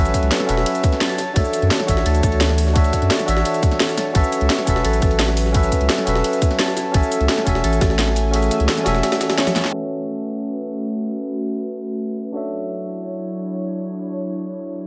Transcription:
Already playing: sub bass A1, analog synth pad F#3 B4 C#5, tine electric piano C#4 F#4 A4 B4, harp A4 C#5 E5
0.00 tine electric piano E5
0.05 ride, cabasa
0.14 harp E5, kick, closed hi-hat, ride, cabasa
0.23 sub bass C#2, closed hi-hat
0.31 harp A4, snare, closed hi-hat, ride
0.40 snare
0.46 sub bass E1, tine electric piano C#4 F#4 A4 B4, harp E5, open hi-hat, ride, cabasa
0.51 tine electric piano E5
0.57 snare
0.66 closed hi-hat, ride
0.75 closed hi-hat, cabasa
0.83 kick, closed hi-hat, ride, cabasa
0.92 snare, ride
1.01 harp A5, snare, closed hi-hat, ride
1.10 snare
1.18 analog synth pad E3 F#4, harp E4, snare, open hi-hat, ride, cabasa
1.33 sub bass D2, tine electric piano D4 F#4 A4 C#5, harp A4, kick, closed hi-hat, ride
1.38 tine electric piano E5
1.45 cabasa
1.53 harp E5, closed hi-hat, ride, cabasa
1.62 sub bass F#2, closed hi-hat
1.71 harp A4, snare, closed hi-hat, ride
1.80 snare
1.86 sub bass A1, tine electric piano D4 F#4 A4 C#5, harp A4, kick, open hi-hat, ride, cabasa
1.90 tine electric piano E5
1.97 snare
2.06 sub bass D2, harp A4, closed hi-hat, ride
2.15 closed hi-hat, cabasa
2.23 sub bass D2, harp A4, kick, closed hi-hat, ride, cabasa
2.32 ride
2.41 snare, closed hi-hat, ride
2.49 snare
2.58 open hi-hat, ride, cabasa
2.67 snare
2.73 tine electric piano D4 F#4 A4 C#5, kick, closed hi-hat, ride
2.78 tine electric piano E5
2.84 ride, cabasa
2.93 harp E5, kick, closed hi-hat, ride, cabasa
3.02 sub bass F#2, closed hi-hat
3.10 harp A4, snare, closed hi-hat, ride
3.19 snare, cabasa
3.26 sub bass A1, tine electric piano D4 F#4 A4 C#5, harp E5, open hi-hat, ride, cabasa
3.30 tine electric piano E5
3.37 snare
3.45 closed hi-hat, ride
3.54 closed hi-hat, cabasa
3.63 kick, closed hi-hat, ride, cabasa
3.71 snare, ride
3.80 harp A4, snare, closed hi-hat, ride
3.89 snare, cabasa
3.98 harp A5, snare, open hi-hat, ride, cabasa
4.13 sub bass A1, analog synth pad F#3 B4, tine electric piano C#4 F#4 A4 B4, harp A4, kick, closed hi-hat, ride
4.17 tine electric piano E5
4.24 cabasa
4.32 harp E5, closed hi-hat, ride, cabasa
4.41 sub bass C#2, closed hi-hat
4.50 harp A4, snare, closed hi-hat, ride
4.58 snare
4.65 sub bass E1, tine electric piano C#4 F#4 A4 B4, harp A4, kick, open hi-hat, ride, cabasa
4.70 tine electric piano E5
4.76 snare
4.85 sub bass A1, harp A4, closed hi-hat, ride
4.93 closed hi-hat, cabasa
5.02 sub bass A1, harp A4, kick, closed hi-hat, ride, cabasa
5.11 ride
5.19 snare, closed hi-hat, ride
5.28 snare
5.37 open hi-hat, ride, cabasa
5.46 snare
5.52 tine electric piano C#4 F#4 A4 B4, kick, closed hi-hat, ride
5.57 tine electric piano E5
5.63 ride, cabasa
5.72 harp E5, kick, closed hi-hat, ride, cabasa
5.81 sub bass C#2, closed hi-hat
5.89 harp A4, snare, closed hi-hat, ride
5.98 snare
6.05 sub bass E1, tine electric piano C#4 F#4 A4 B4, harp E5, open hi-hat, ride, cabasa
6.09 tine electric piano E5
6.16 snare
6.24 closed hi-hat, ride
6.33 closed hi-hat, cabasa
6.42 kick, closed hi-hat, ride, cabasa
6.51 snare, ride
6.59 harp A5, snare, closed hi-hat, ride
6.68 snare
6.77 harp E4, snare, open hi-hat, ride, cabasa
6.92 sub bass A1, analog synth pad E3 A3 G#5, tine electric piano C#4 F#4 A4 G#5, harp A4, kick, closed hi-hat, ride
6.97 tine electric piano E5
7.03 cabasa
7.11 harp E5, closed hi-hat, ride, cabasa
7.20 sub bass C#2, closed hi-hat
7.29 harp A4, snare, closed hi-hat, ride
7.38 snare
7.44 sub bass E1, tine electric piano C#4 F#4 A4 G#5, harp A4, kick, open hi-hat, ride, cabasa
7.49 tine electric piano E5
7.55 snare
7.64 sub bass A1, harp A4, closed hi-hat, ride
7.73 closed hi-hat, cabasa
7.81 sub bass A1, harp A4, kick, snare, closed hi-hat, ride, cabasa
7.90 snare
7.99 snare, closed hi-hat, ride
8.07 snare
8.16 open hi-hat, ride, cabasa
8.31 tine electric piano C#4 F#4 G#4 A4, closed hi-hat, ride
8.36 tine electric piano E5
8.42 ride, cabasa
8.51 harp E5, closed hi-hat, ride, cabasa
8.60 sub bass C#2, closed hi-hat
8.68 harp A4, snare, closed hi-hat, ride
8.77 snare, cabasa
8.84 sub bass E1, tine electric piano C#4 F#4 A4 G#5, harp E5, snare, open hi-hat, ride, cabasa
8.88 tine electric piano E5
8.95 snare
9.03 snare, closed hi-hat, ride
9.12 snare, closed hi-hat, ride, cabasa
9.21 snare, closed hi-hat, ride, cabasa
9.30 snare, closed hi-hat, ride
9.38 harp C#5, snare, closed hi-hat, ride
9.47 snare, high tom, ride, cabasa
9.56 harp A5, snare, open hi-hat, ride, cabasa
9.64 snare
9.70 analog synth pad A3 C#4 F#4 B4, tine electric piano C#4 F#4 A4 B4
9.75 tine electric piano E5
12.32 analog synth pad F#3 D4 E4 C#5, tine electric piano D4 F#4 A4 C#5
12.37 tine electric piano E5

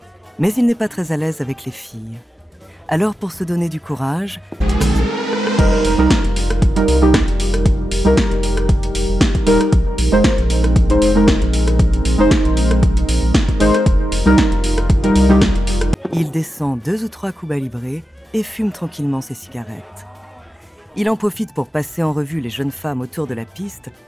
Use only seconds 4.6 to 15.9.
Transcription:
Already playing: analog synth bass A#1, synth stab G#3 D#4 C5, ambient pad G#3 C4 D#4 A#4, riser
4.69 closed hi-hat, shaker
4.81 analog synth bass A#1, cross-stick, open hi-hat, low conga, shaker
4.95 analog synth bass A#1, high conga, shaker
5.33 cross-stick
5.47 cross-stick
5.58 analog synth bass F1, synth stab G3 D#4 A#4, ambient pad G3 D#4 F4 A#4, kick, closed hi-hat, crash
5.84 analog synth bass F1, open hi-hat
5.98 analog synth bass C2, synth stab G3 D#4 A#4
6.10 kick, snare, closed hi-hat
6.24 analog synth bass F1, closed hi-hat
6.36 open hi-hat
6.50 cross-stick, closed hi-hat
6.62 kick, closed hi-hat
6.76 synth stab G3 D#4 A#4, closed hi-hat
6.88 analog synth bass C2, open hi-hat
7.01 synth stab G3 D#4 G4
7.14 kick, cross-stick, snare, closed hi-hat
7.28 analog synth bass F1, closed hi-hat
7.40 open hi-hat
7.54 cross-stick, closed hi-hat
7.66 ambient pad G4, kick, closed hi-hat
7.91 analog synth bass F1, open hi-hat
8.04 analog synth bass C2, synth stab G3 D#4 A#4
8.17 kick, snare, closed hi-hat
8.31 analog synth bass F1, closed hi-hat
8.43 open hi-hat
8.57 cross-stick, closed hi-hat
8.69 kick, closed hi-hat
8.83 closed hi-hat
8.95 analog synth bass F1, open hi-hat
9.09 analog synth bass F1
9.21 kick, snare, closed hi-hat
9.35 kick, closed hi-hat
9.46 analog synth bass D#1, synth stab G3 D#4 A#4, open hi-hat
9.61 cross-stick, closed hi-hat
9.72 analog synth bass A#1, ambient pad G#3 C4, kick, closed hi-hat
9.98 analog synth bass A#1, open hi-hat
10.12 analog synth bass F1, synth stab G#3 D#4 C5
10.24 kick, snare, closed hi-hat
10.38 analog synth bass A#1, closed hi-hat
10.50 open hi-hat
10.64 cross-stick, closed hi-hat
10.76 kick, closed hi-hat
10.89 synth stab G#3 D#4 C5, closed hi-hat
11.02 analog synth bass F1, open hi-hat
11.15 synth stab G#3 D#4 A#4
11.28 kick, cross-stick, snare, closed hi-hat
11.42 analog synth bass A#1, closed hi-hat
11.53 open hi-hat
11.68 cross-stick, closed hi-hat
11.79 kick, closed hi-hat
11.93 closed hi-hat
12.05 analog synth bass A#1, open hi-hat
12.18 analog synth bass F1, synth stab G#3 D#4 C5
12.31 kick, snare, closed hi-hat
12.45 analog synth bass A#1, closed hi-hat
12.57 open hi-hat
12.71 cross-stick, closed hi-hat
12.83 kick, closed hi-hat
12.97 closed hi-hat
13.09 analog synth bass A#1, open hi-hat
13.23 analog synth bass A#1
13.34 kick, snare, closed hi-hat
13.49 kick, closed hi-hat
13.60 analog synth bass G#1, synth stab G#3 D#4 C5, open hi-hat
13.74 cross-stick, closed hi-hat
13.86 analog synth bass F1, ambient pad G3 F4, kick, closed hi-hat
14.12 analog synth bass F1, open hi-hat
14.26 analog synth bass C2, synth stab G3 D#4 A#4
14.38 kick, snare, closed hi-hat
14.52 analog synth bass F1, closed hi-hat
14.64 open hi-hat
14.78 cross-stick, closed hi-hat
14.90 kick, closed hi-hat
15.03 synth stab G3 D#4 A#4, closed hi-hat
15.15 analog synth bass C2, open hi-hat
15.29 synth stab G3 D#4 G4
15.41 kick, cross-stick, snare, closed hi-hat
15.55 analog synth bass F1, closed hi-hat
15.67 open hi-hat
15.81 cross-stick, closed hi-hat

